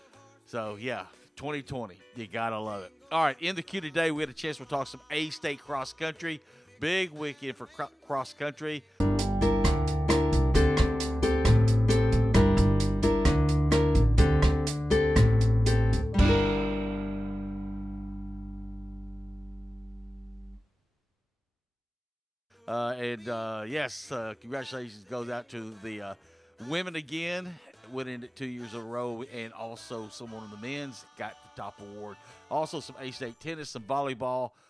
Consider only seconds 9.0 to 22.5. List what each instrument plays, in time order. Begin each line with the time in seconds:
Already playing: upright bass G1, nylon-string guitar G3 D4 E4 A#4
9.19 vibraphone G5, closed hi-hat
9.41 nylon-string guitar D4 E4 A#4, kick, closed hi-hat
9.64 upright bass D2, nylon-string guitar D3, kick, cross-stick, closed hi-hat
9.88 closed hi-hat
10.08 nylon-string guitar D4 E4 A#4, cross-stick, closed hi-hat
10.32 upright bass C2, kick, closed hi-hat
10.54 upright bass D2, nylon-string guitar D3 C4 G4 A4, kick, closed hi-hat
10.77 upright bass D2, cross-stick, closed hi-hat
11.00 closed hi-hat
11.22 nylon-string guitar C4 G4 A4, kick, closed hi-hat
11.45 upright bass A1, nylon-string guitar A2, kick, cross-stick, closed hi-hat
11.68 closed hi-hat
11.88 nylon-string guitar C4 G4 A4, closed hi-hat
12.12 upright bass A1, kick, closed hi-hat
12.34 upright bass G1, nylon-string guitar G3 D4 E4 A#4, kick, cross-stick, closed hi-hat
12.57 upright bass G1, closed hi-hat
12.80 closed hi-hat
13.02 nylon-string guitar D4 E4 A#4, kick, closed hi-hat
13.25 upright bass D2, nylon-string guitar D3, kick, cross-stick, closed hi-hat
13.49 closed hi-hat
13.71 nylon-string guitar D4 E4 A#4, cross-stick, closed hi-hat
13.95 upright bass A1, kick, closed hi-hat
14.17 upright bass D2, nylon-string guitar D3 C4 G4 A4, kick, closed hi-hat
14.42 upright bass D2, cross-stick, closed hi-hat
14.67 closed hi-hat
14.90 nylon-string guitar C4 G4 A4, kick, closed hi-hat
15.15 upright bass A1, nylon-string guitar A2, kick, cross-stick, closed hi-hat
15.41 closed hi-hat
15.66 nylon-string guitar C4 G4 A4, closed hi-hat
15.92 upright bass D2, kick, closed hi-hat
16.14 nylon-string guitar G3
16.19 upright bass G1, nylon-string guitar D4, kick, crash
16.24 nylon-string guitar E4
16.29 nylon-string guitar A#4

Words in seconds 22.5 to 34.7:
Uh, and uh, yes, uh, congratulations goes out to the uh, women again, winning it two years in a row, and also someone in the men's got the top award. Also, some A State tennis, some volleyball.